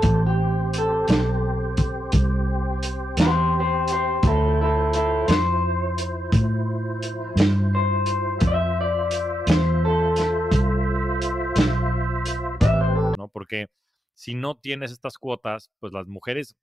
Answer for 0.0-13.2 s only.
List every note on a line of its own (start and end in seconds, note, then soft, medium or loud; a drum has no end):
0.00 1.05 A1 medium
0.00 4.18 C4 medium
0.00 4.18 G4 medium
0.00 0.19 A4 medium
0.00 4.17 C5 medium
0.00 kick medium
0.00 closed hi-hat medium
0.26 0.75 G4 medium
0.73 closed hi-hat medium
0.78 2.81 A4 medium
1.08 2.10 B1 medium
1.08 snare medium
1.08 closed hi-hat medium
1.77 kick medium
1.77 closed hi-hat medium
2.12 3.15 C2 medium
2.12 kick medium
2.12 closed hi-hat medium
2.83 closed hi-hat medium
3.17 4.19 E2 medium
3.17 3.53 C5 medium
3.17 snare medium
3.17 closed hi-hat medium
3.21 3.54 G4 medium
3.59 3.89 G4 soft
3.59 3.91 C5 medium
3.88 4.22 G4 medium
3.88 closed hi-hat medium
3.92 4.24 C5 medium
4.22 5.25 D2 medium
4.22 8.38 F3 medium
4.22 8.38 E4 medium
4.22 8.38 C5 medium
4.22 kick medium
4.22 closed hi-hat medium
4.27 4.57 E4 medium
4.27 4.59 A4 medium
4.61 4.92 E4 medium
4.61 4.94 A4 medium
4.93 5.27 E4 medium
4.93 5.28 A4 medium
4.93 closed hi-hat medium
5.28 6.29 F2 medium
5.28 7.33 C5 medium
5.28 snare medium
5.28 closed hi-hat medium
5.98 closed hi-hat medium
6.32 7.34 A2 medium
6.32 kick medium
6.32 closed hi-hat medium
7.03 closed hi-hat soft
7.36 8.38 G2 medium
7.36 closed hi-hat medium
7.40 snare medium
7.75 8.41 C5 medium
8.06 closed hi-hat soft
8.39 9.44 F2 medium
8.39 12.56 F4 medium
8.39 12.55 C5 medium
8.39 12.55 E5 medium
8.39 kick medium
8.39 closed hi-hat medium
8.47 8.78 E5 medium
8.81 9.47 D5 medium
9.11 closed hi-hat medium
9.47 10.48 E2 medium
9.47 9.82 C5 medium
9.47 snare medium
9.47 closed hi-hat medium
9.85 11.89 A4 medium
10.16 snare soft
10.16 closed hi-hat medium
10.52 11.53 C2 medium
10.52 kick medium
10.52 closed hi-hat medium
11.22 closed hi-hat medium
11.56 12.57 B1 medium
11.56 snare loud
11.56 closed hi-hat medium
12.26 closed hi-hat medium
12.61 13.15 A1 medium
12.61 13.15 C4 medium
12.61 13.15 G4 medium
12.61 13.15 B4 medium
12.61 12.78 E5 medium
12.61 kick loud
12.61 closed hi-hat medium
12.81 12.95 C5 medium
12.95 13.13 A4 medium